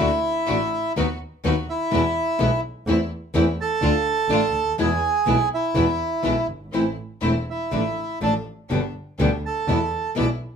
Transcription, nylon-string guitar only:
0.47 0.56 D3 medium
0.47 0.56 A3 medium
0.47 0.57 D4 medium
0.47 0.57 F#4 medium
0.96 1.05 D#3 medium
0.96 1.05 F#3 medium
0.96 1.06 B3 medium
0.96 1.05 D#4 medium
0.96 1.06 B4 medium
1.44 1.53 D#3 medium
1.44 1.53 F#3 medium
1.44 1.53 B3 medium
1.44 1.53 D#4 medium
1.44 1.53 B4 medium
1.91 2.00 B2 medium
1.91 2.00 E3 medium
1.91 2.01 G#3 medium
1.91 2.01 B3 medium
1.91 2.01 E4 medium
2.38 2.48 B2 medium
2.38 2.48 E3 medium
2.38 2.48 G#3 loud
2.38 2.49 B3 medium
2.38 2.48 E4 medium
2.87 2.96 E3 medium
2.87 2.96 A3 medium
2.87 2.96 C4 medium
2.87 2.97 E4 medium
3.34 3.43 E3 loud
3.34 3.44 A3 medium
3.34 3.44 C4 loud
3.34 3.44 E4 loud
3.81 3.91 D3 medium
3.81 3.91 A3 medium
3.81 3.91 D4 medium
3.81 3.91 F4 medium
4.29 4.39 D3 medium
4.29 4.39 A3 loud
4.29 4.39 D4 loud
4.29 4.40 F4 loud
4.78 4.87 B2 medium
4.78 4.87 E3 medium
4.78 4.88 G#3 medium
4.78 4.88 B3 loud
4.78 4.88 E4 loud
5.26 5.36 B2 medium
5.26 5.36 E3 medium
5.26 5.36 G#3 medium
5.26 5.36 B3 loud
5.26 5.37 E4 medium
5.74 5.84 B2 medium
5.74 5.84 E3 medium
5.74 5.85 G#3 medium
5.74 5.85 B3 medium
5.74 5.85 E4 medium
6.23 6.33 B2 medium
6.23 6.33 E3 medium
6.23 6.33 G#3 medium
6.23 6.34 B3 medium
6.23 6.33 E4 medium
6.73 6.83 E3 medium
6.73 6.83 A3 medium
6.73 6.83 C4 medium
6.73 6.84 E4 medium
7.21 7.32 E3 medium
7.21 7.32 A3 medium
7.21 7.32 C4 medium
7.21 7.32 E4 medium
7.71 7.81 D3 medium
7.71 7.81 A3 medium
7.71 7.81 D4 medium
7.71 7.82 F4 medium
8.21 8.30 D3 medium
8.21 8.31 A3 medium
8.21 8.31 D4 medium
8.21 8.31 F4 medium
8.70 8.79 B2 medium
8.70 8.80 D3 medium
8.70 8.80 G3 medium
8.70 8.80 B3 loud
8.70 8.80 G4 medium
9.19 9.28 B2 medium
9.19 9.28 D3 medium
9.19 9.28 G3 medium
9.19 9.28 B3 loud
9.19 9.29 G4 loud
9.68 9.77 B2 medium
9.68 9.77 E3 medium
9.68 9.77 G#3 medium
9.68 9.77 B3 medium
9.68 9.78 E4 medium
10.15 10.25 B2 medium
10.15 10.25 E3 medium
10.15 10.25 G#3 medium
10.15 10.25 B3 medium
10.15 10.26 E4 medium

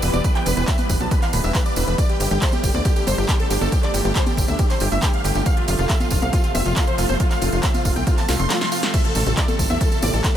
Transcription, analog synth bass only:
0.03 0.10 E1 medium
0.13 0.21 E1 medium
0.46 0.54 E1 medium
0.57 0.65 E1 medium
0.90 0.97 E1 medium
1.00 1.08 B1 medium
1.33 1.41 D1 loud
1.44 1.52 E1 medium
1.77 1.84 E1 loud
1.87 1.95 E1 medium
2.20 2.28 G1 medium
2.31 2.38 G1 medium
2.63 2.71 G1 medium
2.74 2.82 D2 medium
3.07 3.15 G1 medium
3.18 3.25 G1 medium
3.50 3.58 G1 medium
3.61 3.69 G1 medium
3.94 4.01 G1 medium
4.05 4.12 G1 medium
4.37 4.45 G1 medium
4.48 4.56 D2 medium
4.81 4.88 G1 loud
4.92 4.99 G1 medium
5.24 5.32 G1 medium
5.35 5.43 G1 medium
5.68 5.75 F1 loud
5.79 5.86 F1 medium
6.11 6.19 F1 medium
6.22 6.30 C2 medium
6.55 6.62 F1 loud
6.66 6.73 F1 medium
6.98 7.06 F1 medium
7.09 7.17 F1 medium
7.42 7.49 F1 medium
7.53 7.60 F1 medium
7.85 7.93 F1 medium
7.96 8.04 C2 medium
8.29 8.36 C2 loud
8.39 8.47 F1 medium
9.16 9.23 A1 medium
9.26 9.34 A1 medium
9.59 9.67 A1 medium
9.70 9.78 E2 medium
10.03 10.10 A1 loud
10.14 10.21 A1 medium

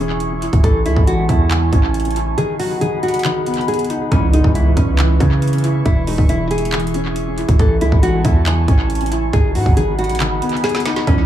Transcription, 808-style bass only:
0.00 0.49 E1 loud
0.53 0.63 E1 loud
0.64 0.87 A1 loud
0.85 0.96 C#2 loud
0.96 1.28 A1 loud
1.29 1.71 E2 loud
1.73 2.35 A1 loud
4.12 4.43 C#2 loud
4.44 4.76 C#2 loud
4.77 5.19 C#2 loud
5.20 5.83 C#3 loud
5.86 6.17 E1 loud
6.18 7.45 E1 loud
7.49 7.59 E1 loud
7.59 7.83 A1 loud
7.81 7.92 C#2 loud
7.92 8.23 A1 loud
8.25 8.66 E2 loud
8.68 9.31 A1 loud
9.33 9.57 G#1 loud
9.55 9.65 G#2 loud
9.66 10.11 G#1 loud
10.09 10.27 A1 loud
10.26 10.41 G#1 loud
11.07 11.26 C#2 loud

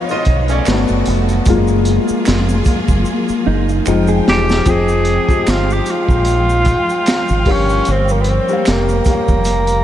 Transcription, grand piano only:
0.00 0.62 F3 medium
0.00 0.63 B3 soft
0.00 0.63 D#4 medium
0.00 0.68 B4 medium
0.00 0.68 C#5 medium
0.00 0.11 D#5 medium
0.00 0.68 F5 medium
0.11 0.51 D#5 loud
0.52 0.87 D5 medium
0.68 1.43 A3 medium
0.68 1.43 B3 soft
0.68 1.44 F#4 medium
1.48 2.63 G#3 medium
1.48 2.63 A#3 medium
1.48 2.64 F4 medium
3.86 4.62 F3 medium
3.86 4.63 G#3 soft
3.86 4.63 D#4 medium
4.66 5.13 F3 medium
4.66 5.13 C4 medium
4.66 5.14 G#4 medium
4.66 5.14 G5 medium
4.70 5.15 D#5 loud
5.28 6.51 F3 medium
5.28 6.52 C4 medium
5.28 6.52 G4 medium
5.28 6.53 G#4 medium
5.32 6.53 D#5 medium
7.45 8.25 G3 medium
7.45 8.26 G4 medium
7.45 8.27 A#4 medium
7.45 8.27 C#5 medium
7.49 8.28 F5 medium
8.48 8.94 G3 medium
8.48 8.94 G4 medium
8.48 8.95 A#4 medium
8.48 8.96 C#5 medium
8.53 8.96 F5 medium
9.06 9.70 G3 medium
9.06 9.70 G4 medium
9.06 9.71 A#4 medium
9.06 9.71 C#5 medium
9.10 9.72 F5 medium

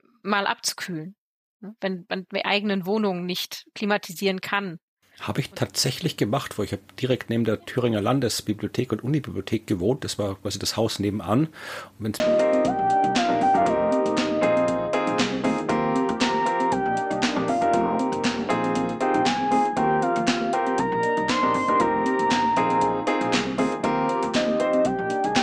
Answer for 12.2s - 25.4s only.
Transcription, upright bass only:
12.20 12.35 D#2 loud
12.65 12.76 C2 medium
12.79 12.88 A#1 medium
13.04 13.13 C2 loud
13.30 13.39 A#1 medium
13.41 13.52 G1 medium
13.54 13.64 F#1 medium
13.67 13.87 F1 loud
14.05 14.15 F1 medium
14.17 14.38 G1 medium
14.43 14.84 A#1 loud
15.07 15.17 A#1 medium
15.19 15.46 C2 medium
15.45 15.65 E2 loud
15.70 15.90 D#2 loud
16.09 16.18 D#2 loud
16.21 16.41 D#2 loud
16.72 16.83 C2 loud
16.86 16.95 A#1 medium
17.11 17.20 C2 loud
17.36 17.46 A#1 loud
17.48 17.59 G1 medium
17.62 17.71 F#1 medium
17.74 17.94 F1 loud
18.12 18.22 F1 loud
18.24 18.45 G1 medium
18.49 18.91 A#1 loud
19.14 19.24 A#1 medium
19.26 19.53 C2 medium
19.52 19.72 E2 medium
19.77 19.97 D#2 loud
20.16 20.25 D#2 loud
20.28 20.48 D#2 medium
20.79 20.89 C2 loud
20.92 21.01 A#1 loud
21.18 21.27 C2 medium
21.43 21.52 A#1 medium
21.55 21.65 G1 loud
21.68 21.78 F#1 medium
21.80 22.01 F1 loud
22.19 22.29 F1 medium
22.31 22.52 G1 loud
22.57 22.98 A#1 loud
23.21 23.30 A#1 medium
23.33 23.60 C2 loud
23.59 23.79 E2 loud
23.84 24.04 D#2 loud
24.23 24.32 D#2 loud
24.34 24.55 D#2 medium
24.85 24.96 C2 medium
24.99 25.08 A#1 medium
25.24 25.34 C2 medium

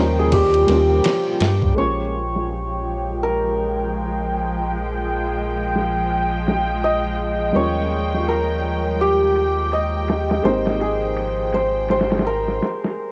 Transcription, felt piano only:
0.00 0.67 G3 medium
0.00 0.69 A#3 medium
0.00 0.70 C#4 medium
0.00 0.72 F4 loud
0.67 1.73 G3 medium
0.67 1.73 A#3 medium
0.67 1.74 C#4 medium
0.72 1.75 F4 medium
1.74 7.50 G#3 medium
1.74 7.51 A#3 medium
1.74 7.52 C#4 medium
1.79 7.53 F4 medium
7.53 10.40 G3 medium
7.53 10.40 A#3 medium
7.53 10.41 C#4 medium
7.57 10.42 F4 medium
10.42 12.60 G#3 medium
10.42 12.61 A#3 medium
10.42 12.62 C4 medium
10.47 12.62 D#4 medium

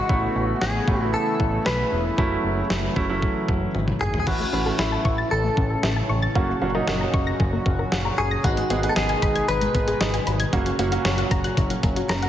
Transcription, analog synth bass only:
0.09 0.28 A1 loud
0.36 0.54 A1 medium
0.62 0.80 A1 loud
0.88 1.15 A1 loud
1.40 1.58 A1 loud
1.66 1.84 B1 loud
1.92 2.10 E1 medium
2.18 2.36 F#1 loud
2.44 2.62 F#1 medium
2.70 2.89 F#1 loud
2.96 3.24 F#1 loud
3.49 3.67 F#1 medium
3.75 3.93 G#1 medium
4.01 4.19 G#1 medium
4.27 4.45 A1 loud
4.53 4.71 A1 medium
4.79 4.97 A1 loud
5.05 5.23 A1 loud
5.31 5.49 A1 loud
5.57 5.75 A1 loud
5.83 6.02 A1 loud
6.09 6.28 A1 medium
6.35 6.54 F#1 loud
6.62 6.80 F#1 loud
6.88 7.06 F#1 loud
7.14 7.32 F#1 medium
7.40 7.58 F#1 loud
7.66 7.84 F#1 loud
7.92 8.10 F#1 loud
8.18 8.36 F#1 loud
8.44 8.62 G#1 loud
8.70 8.89 G#1 loud
8.96 9.15 G#1 loud
9.22 9.41 G#1 loud
9.49 9.67 G#1 loud
9.75 9.93 G#1 medium
10.01 10.19 G#1 loud
10.27 10.45 G#1 loud
10.53 10.71 F#1 loud
10.79 10.97 F#1 medium
11.05 11.23 F#1 loud
11.31 11.49 F#1 medium
11.57 11.76 F#1 loud
11.83 12.02 F#1 loud
12.09 12.28 F#1 loud

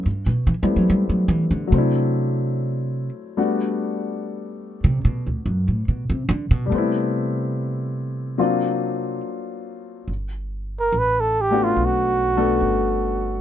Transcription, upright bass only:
0.06 0.26 G2 medium
0.26 0.46 B2 medium
0.47 0.53 E3 medium
0.63 0.76 G3 medium
0.76 0.87 F#3 medium
0.90 1.09 G3 medium
1.09 1.28 F#3 medium
1.28 1.50 E3 medium
1.51 1.67 D3 medium
1.72 3.08 C3 medium
4.84 5.00 C3 medium
5.05 5.26 B2 medium
5.27 5.45 D2 medium
5.46 5.66 F#2 medium
5.68 5.84 A2 medium
5.88 6.09 B2 medium
6.10 6.28 C3 medium
6.29 6.49 D3 loud
6.51 6.67 B2 medium
6.72 9.20 C3 medium
10.08 10.90 G1 medium
10.92 11.74 A1 medium
11.77 12.59 B1 medium
12.60 13.41 G1 medium

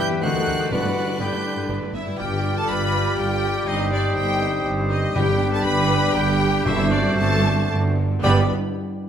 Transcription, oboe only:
0.00 0.25 B4 medium
0.23 0.74 C5 medium
0.72 1.20 B4 medium
1.20 1.92 B4 medium
2.19 3.69 D5 medium
3.68 5.14 C5 medium
5.15 6.63 B4 loud
6.66 7.95 C5 loud
8.23 8.44 D5 loud

